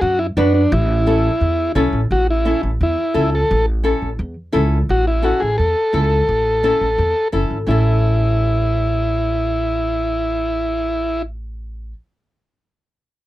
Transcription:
0.01 upright bass F#2, transistor combo organ F#4
0.19 transistor combo organ E4
0.37 upright bass F#2, nylon-string guitar D4 F#4 B4, transistor combo organ D4
0.54 transistor combo organ D4
0.72 upright bass A1, transistor combo organ E4
1.06 nylon-string guitar C#4 E4 A4
1.41 upright bass E2
1.75 upright bass B1, nylon-string guitar C#4 E4 A4
1.93 upright bass A1
2.11 upright bass A1, transistor combo organ F#4
2.31 transistor combo organ E4
2.45 nylon-string guitar C#4 E4 A4
2.63 upright bass A1
2.81 upright bass E2, transistor combo organ E4
3.14 upright bass C#2, nylon-string guitar C#4 E4 A4
3.35 transistor combo organ A4
3.51 upright bass A1
3.83 nylon-string guitar C#4 E4 A4
4.02 upright bass A1
4.19 upright bass E2
4.52 upright bass C#2, nylon-string guitar C#4 E4 A4
4.89 upright bass A1, transistor combo organ F#4
5.07 transistor combo organ E4
5.22 nylon-string guitar C#4 E4 A4, transistor combo organ F#4
5.40 upright bass A1, transistor combo organ G#4
5.58 upright bass E2, transistor combo organ A4
5.93 upright bass C#2, nylon-string guitar C#4 E4 A4
6.28 upright bass A1
6.63 nylon-string guitar C#4 E4 A4
6.81 upright bass A1
6.98 upright bass E2
7.32 upright bass F#1, nylon-string guitar C#4 E4 A4
7.50 upright bass G#1
7.67 upright bass A1, nylon-string guitar C#4 E4 A4, transistor combo organ E4

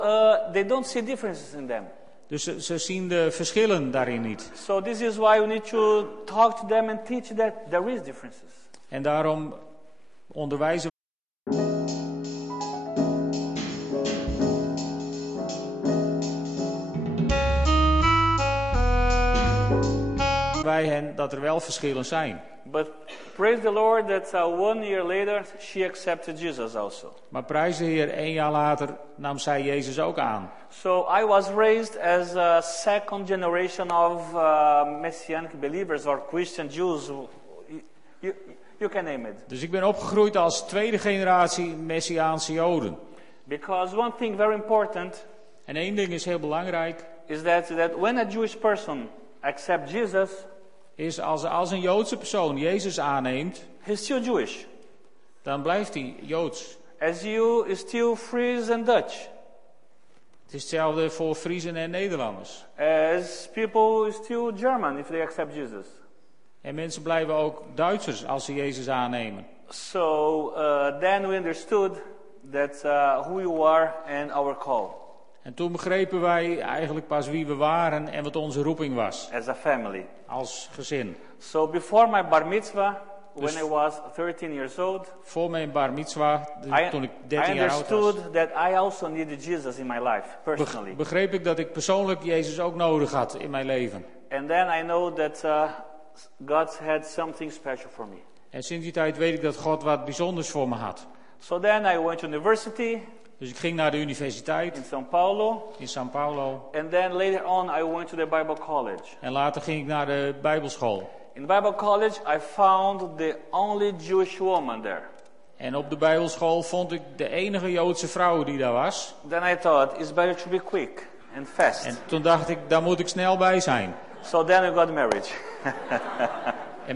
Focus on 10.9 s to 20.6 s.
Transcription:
11.47 upright piano C#2 C#3
11.51 upright piano E3 B3, open hi-hat
11.56 upright piano F#4 D#5
11.88 closed hi-hat
12.24 open hi-hat
12.50 upright piano B5
12.60 upright piano G#5, closed hi-hat
12.73 upright piano F#5
12.86 upright piano E5
12.96 upright piano C#2 C#3 E3 B3 F#4 D#5, open hi-hat
13.33 closed hi-hat
13.55 snare, open hi-hat
13.69 open hi-hat
13.90 upright piano C#3 G#3 D#4 E4 C#5
14.05 snare, closed hi-hat
14.28 kick, open hi-hat
14.39 upright piano C#2 C#3 E3 B3 F#4 D#5, open hi-hat
14.77 closed hi-hat
15.00 open hi-hat
15.13 open hi-hat
15.35 upright piano D#3 F#3 C#4 G#4 E5
15.49 closed hi-hat
15.83 upright piano C#2 C#3 E3 B3 F#4, open hi-hat
15.88 upright piano D#5
16.22 closed hi-hat
16.45 open hi-hat
16.56 upright piano D#3 F#3 C#4 G#4 E5, open hi-hat
16.94 mid tom
17.05 mid tom
17.18 mid tom
17.29 upright bass C#2, tenor saxophone C#4, kick, ride
17.65 tenor saxophone D#4, closed hi-hat
18.00 upright bass G#1, tenor saxophone E4, open hi-hat
18.38 tenor saxophone C#4, closed hi-hat
18.72 upright bass E1, tenor saxophone B3, open hi-hat
19.10 closed hi-hat
19.34 snare
19.44 upright bass G#1, open hi-hat
19.70 upright piano D#3 G#3 C#4 F#4 B4
19.83 closed hi-hat
20.17 upright bass E1, tenor saxophone C#4, open hi-hat
20.53 tenor saxophone D#4, closed hi-hat

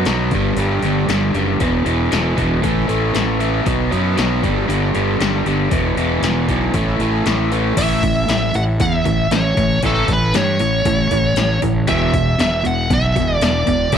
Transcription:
0.05 fingered electric bass B1, overdriven electric guitar B2 F#3 B3, snare, open hi-hat
0.31 fingered electric bass G1, overdriven electric guitar G2 D3 G3, kick, open hi-hat
0.56 fingered electric bass G1, overdriven electric guitar G2 D3 G3, open hi-hat
0.82 fingered electric bass G1, overdriven electric guitar G2 D3 G3, open hi-hat
1.08 fingered electric bass G1, overdriven electric guitar G2 D3 G3, snare, open hi-hat
1.35 fingered electric bass F#1, overdriven electric guitar G2 D3 G3, open hi-hat
1.60 fingered electric bass E1, overdriven electric guitar E2 B2 E3, kick, open hi-hat
1.85 fingered electric bass E1, overdriven electric guitar E2 B2 E3, open hi-hat
2.11 fingered electric bass E1, overdriven electric guitar E2 B2 E3, snare, open hi-hat
2.36 fingered electric bass E1, overdriven electric guitar E2 B2 E3, kick, open hi-hat
2.62 fingered electric bass A1, overdriven electric guitar A2 E3 A3, kick, open hi-hat
2.88 fingered electric bass A1, overdriven electric guitar A2 E3 A3, open hi-hat
3.14 fingered electric bass A1, overdriven electric guitar A2 E3 A3, snare, open hi-hat
3.40 overdriven electric guitar A2 E3 A3, open hi-hat
3.65 fingered electric bass B1, overdriven electric guitar B2 F#3 B3, kick, open hi-hat
3.91 fingered electric bass F#2, overdriven electric guitar B2 F#3 B3, open hi-hat
4.16 fingered electric bass B1, overdriven electric guitar B2 F#3 B3, snare, open hi-hat
4.42 fingered electric bass G1, overdriven electric guitar G2 D3 G3, kick, open hi-hat
4.68 fingered electric bass G1, overdriven electric guitar G2 D3 G3, open hi-hat
4.83 snare
4.94 fingered electric bass G1, overdriven electric guitar G2 D3 G3, open hi-hat
5.20 fingered electric bass G1, overdriven electric guitar G2 D3 G3, snare, open hi-hat
5.46 fingered electric bass G1, overdriven electric guitar G2 D3 G3, open hi-hat
5.71 fingered electric bass E1, overdriven electric guitar E2 B2 E3, kick, open hi-hat
5.96 fingered electric bass E1, overdriven electric guitar E2 B2 E3, open hi-hat
6.22 fingered electric bass E1, overdriven electric guitar E2 B2 E3, snare, open hi-hat
6.48 fingered electric bass B1, overdriven electric guitar E2 B2 E3, kick, open hi-hat
6.74 fingered electric bass A1, overdriven electric guitar A2 E3 A3, kick, open hi-hat
6.88 snare
6.99 fingered electric bass A1, overdriven electric guitar A2 E3 A3, open hi-hat
7.26 fingered electric bass A1, overdriven electric guitar A2 E3 A3, snare, open hi-hat
7.51 overdriven electric guitar A2 E3 A3, open hi-hat
7.77 fingered electric bass A1, overdriven electric guitar A2 E3 A3, lead electric guitar E5, kick, open hi-hat, crash
8.03 overdriven electric guitar A2 E3, kick, open hi-hat
8.28 fingered electric bass A1, overdriven electric guitar A2 E3, lead electric guitar E5, snare, open hi-hat
8.43 snare
8.54 fingered electric bass A1, overdriven electric guitar A2 E3, lead electric guitar F#5, open hi-hat
8.80 fingered electric bass E2, overdriven electric guitar A2 E3, lead electric guitar E5, kick, open hi-hat
8.94 snare
9.05 fingered electric bass A1, overdriven electric guitar A2 E3, kick, open hi-hat
9.31 fingered electric bass A1, overdriven electric guitar A2 E3, lead electric guitar C#5, snare, open hi-hat
9.57 fingered electric bass A1, overdriven electric guitar A2 E3, kick, open hi-hat
9.83 fingered electric bass A1, overdriven electric guitar A2 E3 A3, lead electric guitar A4, kick, open hi-hat
10.08 fingered electric bass A1, overdriven electric guitar A2 E3, kick, open hi-hat
10.13 lead electric guitar B4
10.34 fingered electric bass G2, overdriven electric guitar A2 E3, lead electric guitar C#5, snare, open hi-hat
10.59 fingered electric bass A1, overdriven electric guitar A2 E3, open hi-hat
10.85 fingered electric bass A1, overdriven electric guitar A2 E3, kick, open hi-hat
11.11 fingered electric bass A1, overdriven electric guitar A2 E3, kick, open hi-hat
11.36 fingered electric bass A1, overdriven electric guitar A2 E3, snare, open hi-hat
11.62 fingered electric bass A1, overdriven electric guitar A2 E3, kick, open hi-hat
11.87 fingered electric bass E1, overdriven electric guitar E2 B2 E3, lead electric guitar E5, kick, open hi-hat
12.13 overdriven electric guitar E2 B2, kick, open hi-hat
12.39 fingered electric bass E1, overdriven electric guitar E2 B2, lead electric guitar E5, snare, open hi-hat
12.64 fingered electric bass E1, overdriven electric guitar E2 B2, lead electric guitar F#5, open hi-hat
12.90 fingered electric bass B1, overdriven electric guitar E2 B2, lead electric guitar E5, kick, open hi-hat
13.05 snare
13.15 fingered electric bass E1, overdriven electric guitar E2 B2, kick, open hi-hat
13.41 fingered electric bass E1, overdriven electric guitar E2 B2, lead electric guitar D5, snare, open hi-hat
13.66 fingered electric bass E1, overdriven electric guitar E2 B2, kick, open hi-hat
13.92 fingered electric bass E1, overdriven electric guitar E2 B2 E3, kick, open hi-hat

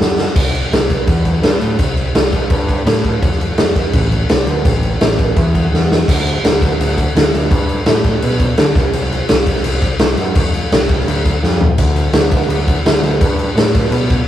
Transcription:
0.01 picked electric bass F#2, snare
0.18 snare
0.35 picked electric bass C2, kick, crash
0.47 snare
0.55 crash
0.72 picked electric bass C2, snare, crash
0.90 kick, crash
1.07 picked electric bass E2, kick, crash
1.25 kick, crash
1.42 picked electric bass G2, snare, crash
1.60 picked electric bass A2, crash
1.79 picked electric bass C2, kick, crash
1.97 crash
2.14 picked electric bass C2, snare, crash
2.33 kick, crash
2.50 picked electric bass G2, kick, crash
2.69 kick, crash
2.86 picked electric bass A2, snare, crash
3.04 kick, crash
3.22 picked electric bass F1, kick, crash
3.32 snare
3.41 crash
3.58 picked electric bass F1, snare, crash
3.76 kick, crash
3.93 picked electric bass A1, kick, crash
4.12 kick, crash
4.29 picked electric bass C2, snare, crash
4.46 picked electric bass D2, crash
4.65 picked electric bass A1, kick, crash
4.83 crash
5.01 picked electric bass A1, snare, crash
5.19 kick, crash
5.36 picked electric bass E2, kick, crash
5.55 kick, crash
5.72 picked electric bass E2, snare
5.92 snare
6.08 picked electric bass D2, kick, crash
6.27 crash
6.44 picked electric bass D2, snare, crash
6.62 kick, crash
6.79 picked electric bass D2, crash
6.98 kick, crash
7.16 picked electric bass D2, snare, crash
7.33 picked electric bass D2, snare, crash
7.50 picked electric bass G2, kick, crash
7.69 crash
7.86 picked electric bass A2, snare, crash
8.04 kick, crash
8.22 picked electric bass B2, crash
8.40 kick, crash
8.57 picked electric bass D3, snare, crash
8.75 picked electric bass C2, kick, snare, crash
8.93 picked electric bass C2, crash
9.12 crash
9.29 picked electric bass C2, snare, crash
9.46 kick, crash
9.56 snare
9.64 picked electric bass C2, crash
9.82 kick, crash
9.99 picked electric bass C2, snare, crash
10.17 picked electric bass F#2, crash
10.35 picked electric bass F1, kick, crash
10.54 crash
10.72 picked electric bass C2, snare, crash
10.89 kick, crash
11.00 snare
11.07 picked electric bass D2, crash
11.25 kick, crash
11.43 picked electric bass F2, snare
11.61 floor tom
11.78 picked electric bass D2, kick, splash, crash
11.96 crash
12.13 picked electric bass D2, snare, crash
12.31 kick, crash
12.42 snare
12.48 picked electric bass D2, crash
12.68 kick, crash
12.86 picked electric bass D2, snare, crash
13.02 picked electric bass D2, snare, crash
13.20 picked electric bass G2, kick, crash
13.39 crash
13.56 picked electric bass A2, snare, crash
13.75 kick, crash
13.85 snare
13.91 picked electric bass B2, crash
14.10 kick, crash

